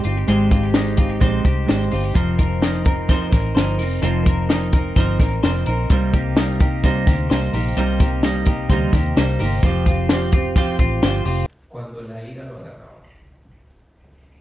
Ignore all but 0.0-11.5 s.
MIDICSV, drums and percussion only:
0, 0, Header, 1, 2, 480
1, 0, Start_track
1, 0, Tempo, 467290
1, 289, Time_signature, 4, 2, 24, 8
1, 11774, End_track
2, 0, Start_track
2, 0, Title_t, "Drums"
2, 38, Note_on_c, 9, 42, 67
2, 141, Note_off_c, 9, 42, 0
2, 287, Note_on_c, 9, 42, 81
2, 390, Note_off_c, 9, 42, 0
2, 526, Note_on_c, 9, 42, 71
2, 527, Note_on_c, 9, 36, 83
2, 629, Note_off_c, 9, 42, 0
2, 630, Note_off_c, 9, 36, 0
2, 760, Note_on_c, 9, 38, 98
2, 765, Note_on_c, 9, 42, 81
2, 863, Note_off_c, 9, 38, 0
2, 867, Note_off_c, 9, 42, 0
2, 999, Note_on_c, 9, 42, 79
2, 1008, Note_on_c, 9, 36, 85
2, 1101, Note_off_c, 9, 42, 0
2, 1111, Note_off_c, 9, 36, 0
2, 1246, Note_on_c, 9, 36, 78
2, 1247, Note_on_c, 9, 42, 72
2, 1349, Note_off_c, 9, 36, 0
2, 1349, Note_off_c, 9, 42, 0
2, 1488, Note_on_c, 9, 36, 78
2, 1491, Note_on_c, 9, 42, 60
2, 1591, Note_off_c, 9, 36, 0
2, 1594, Note_off_c, 9, 42, 0
2, 1737, Note_on_c, 9, 42, 63
2, 1739, Note_on_c, 9, 38, 99
2, 1840, Note_off_c, 9, 42, 0
2, 1841, Note_off_c, 9, 38, 0
2, 1966, Note_on_c, 9, 46, 68
2, 2069, Note_off_c, 9, 46, 0
2, 2210, Note_on_c, 9, 42, 77
2, 2213, Note_on_c, 9, 36, 104
2, 2313, Note_off_c, 9, 42, 0
2, 2316, Note_off_c, 9, 36, 0
2, 2455, Note_on_c, 9, 36, 86
2, 2455, Note_on_c, 9, 42, 70
2, 2558, Note_off_c, 9, 36, 0
2, 2558, Note_off_c, 9, 42, 0
2, 2695, Note_on_c, 9, 38, 99
2, 2700, Note_on_c, 9, 42, 80
2, 2798, Note_off_c, 9, 38, 0
2, 2802, Note_off_c, 9, 42, 0
2, 2931, Note_on_c, 9, 42, 76
2, 2936, Note_on_c, 9, 36, 89
2, 3034, Note_off_c, 9, 42, 0
2, 3039, Note_off_c, 9, 36, 0
2, 3175, Note_on_c, 9, 36, 82
2, 3180, Note_on_c, 9, 42, 73
2, 3277, Note_off_c, 9, 36, 0
2, 3283, Note_off_c, 9, 42, 0
2, 3415, Note_on_c, 9, 36, 83
2, 3417, Note_on_c, 9, 38, 36
2, 3418, Note_on_c, 9, 42, 63
2, 3518, Note_off_c, 9, 36, 0
2, 3520, Note_off_c, 9, 38, 0
2, 3521, Note_off_c, 9, 42, 0
2, 3664, Note_on_c, 9, 42, 61
2, 3666, Note_on_c, 9, 38, 91
2, 3767, Note_off_c, 9, 42, 0
2, 3768, Note_off_c, 9, 38, 0
2, 3890, Note_on_c, 9, 46, 69
2, 3992, Note_off_c, 9, 46, 0
2, 4136, Note_on_c, 9, 42, 81
2, 4238, Note_off_c, 9, 42, 0
2, 4378, Note_on_c, 9, 36, 88
2, 4382, Note_on_c, 9, 42, 68
2, 4481, Note_off_c, 9, 36, 0
2, 4485, Note_off_c, 9, 42, 0
2, 4621, Note_on_c, 9, 38, 98
2, 4626, Note_on_c, 9, 42, 83
2, 4724, Note_off_c, 9, 38, 0
2, 4728, Note_off_c, 9, 42, 0
2, 4855, Note_on_c, 9, 42, 76
2, 4860, Note_on_c, 9, 36, 87
2, 4958, Note_off_c, 9, 42, 0
2, 4963, Note_off_c, 9, 36, 0
2, 5097, Note_on_c, 9, 36, 78
2, 5105, Note_on_c, 9, 42, 73
2, 5200, Note_off_c, 9, 36, 0
2, 5207, Note_off_c, 9, 42, 0
2, 5337, Note_on_c, 9, 36, 80
2, 5337, Note_on_c, 9, 38, 33
2, 5337, Note_on_c, 9, 42, 62
2, 5439, Note_off_c, 9, 38, 0
2, 5440, Note_off_c, 9, 36, 0
2, 5440, Note_off_c, 9, 42, 0
2, 5582, Note_on_c, 9, 42, 67
2, 5583, Note_on_c, 9, 38, 96
2, 5684, Note_off_c, 9, 42, 0
2, 5686, Note_off_c, 9, 38, 0
2, 5814, Note_on_c, 9, 42, 69
2, 5917, Note_off_c, 9, 42, 0
2, 6059, Note_on_c, 9, 42, 83
2, 6062, Note_on_c, 9, 36, 108
2, 6162, Note_off_c, 9, 42, 0
2, 6165, Note_off_c, 9, 36, 0
2, 6301, Note_on_c, 9, 42, 70
2, 6302, Note_on_c, 9, 36, 84
2, 6404, Note_off_c, 9, 42, 0
2, 6405, Note_off_c, 9, 36, 0
2, 6539, Note_on_c, 9, 38, 103
2, 6543, Note_on_c, 9, 42, 84
2, 6641, Note_off_c, 9, 38, 0
2, 6646, Note_off_c, 9, 42, 0
2, 6778, Note_on_c, 9, 42, 72
2, 6785, Note_on_c, 9, 36, 89
2, 6881, Note_off_c, 9, 42, 0
2, 6888, Note_off_c, 9, 36, 0
2, 7023, Note_on_c, 9, 36, 79
2, 7027, Note_on_c, 9, 42, 72
2, 7126, Note_off_c, 9, 36, 0
2, 7130, Note_off_c, 9, 42, 0
2, 7263, Note_on_c, 9, 36, 83
2, 7268, Note_on_c, 9, 38, 32
2, 7269, Note_on_c, 9, 42, 62
2, 7366, Note_off_c, 9, 36, 0
2, 7371, Note_off_c, 9, 38, 0
2, 7372, Note_off_c, 9, 42, 0
2, 7510, Note_on_c, 9, 42, 64
2, 7511, Note_on_c, 9, 38, 93
2, 7613, Note_off_c, 9, 42, 0
2, 7614, Note_off_c, 9, 38, 0
2, 7736, Note_on_c, 9, 46, 68
2, 7838, Note_off_c, 9, 46, 0
2, 7979, Note_on_c, 9, 42, 81
2, 8081, Note_off_c, 9, 42, 0
2, 8216, Note_on_c, 9, 42, 76
2, 8219, Note_on_c, 9, 36, 88
2, 8319, Note_off_c, 9, 42, 0
2, 8322, Note_off_c, 9, 36, 0
2, 8454, Note_on_c, 9, 38, 98
2, 8459, Note_on_c, 9, 42, 82
2, 8557, Note_off_c, 9, 38, 0
2, 8561, Note_off_c, 9, 42, 0
2, 8684, Note_on_c, 9, 42, 78
2, 8696, Note_on_c, 9, 36, 84
2, 8787, Note_off_c, 9, 42, 0
2, 8799, Note_off_c, 9, 36, 0
2, 8932, Note_on_c, 9, 36, 79
2, 8935, Note_on_c, 9, 42, 74
2, 9035, Note_off_c, 9, 36, 0
2, 9038, Note_off_c, 9, 42, 0
2, 9172, Note_on_c, 9, 36, 84
2, 9173, Note_on_c, 9, 38, 34
2, 9174, Note_on_c, 9, 42, 63
2, 9275, Note_off_c, 9, 36, 0
2, 9276, Note_off_c, 9, 38, 0
2, 9277, Note_off_c, 9, 42, 0
2, 9420, Note_on_c, 9, 42, 63
2, 9421, Note_on_c, 9, 38, 94
2, 9522, Note_off_c, 9, 42, 0
2, 9524, Note_off_c, 9, 38, 0
2, 9647, Note_on_c, 9, 46, 69
2, 9749, Note_off_c, 9, 46, 0
2, 9891, Note_on_c, 9, 36, 104
2, 9891, Note_on_c, 9, 42, 83
2, 9994, Note_off_c, 9, 36, 0
2, 9994, Note_off_c, 9, 42, 0
2, 10130, Note_on_c, 9, 36, 84
2, 10130, Note_on_c, 9, 42, 73
2, 10233, Note_off_c, 9, 36, 0
2, 10233, Note_off_c, 9, 42, 0
2, 10367, Note_on_c, 9, 38, 102
2, 10372, Note_on_c, 9, 42, 81
2, 10470, Note_off_c, 9, 38, 0
2, 10475, Note_off_c, 9, 42, 0
2, 10601, Note_on_c, 9, 42, 76
2, 10608, Note_on_c, 9, 36, 87
2, 10704, Note_off_c, 9, 42, 0
2, 10711, Note_off_c, 9, 36, 0
2, 10846, Note_on_c, 9, 36, 83
2, 10850, Note_on_c, 9, 42, 75
2, 10948, Note_off_c, 9, 36, 0
2, 10953, Note_off_c, 9, 42, 0
2, 11085, Note_on_c, 9, 36, 86
2, 11090, Note_on_c, 9, 42, 62
2, 11188, Note_off_c, 9, 36, 0
2, 11193, Note_off_c, 9, 42, 0
2, 11327, Note_on_c, 9, 42, 66
2, 11328, Note_on_c, 9, 38, 96
2, 11429, Note_off_c, 9, 42, 0
2, 11431, Note_off_c, 9, 38, 0
2, 11561, Note_on_c, 9, 46, 69
2, 11663, Note_off_c, 9, 46, 0
2, 11774, End_track
0, 0, End_of_file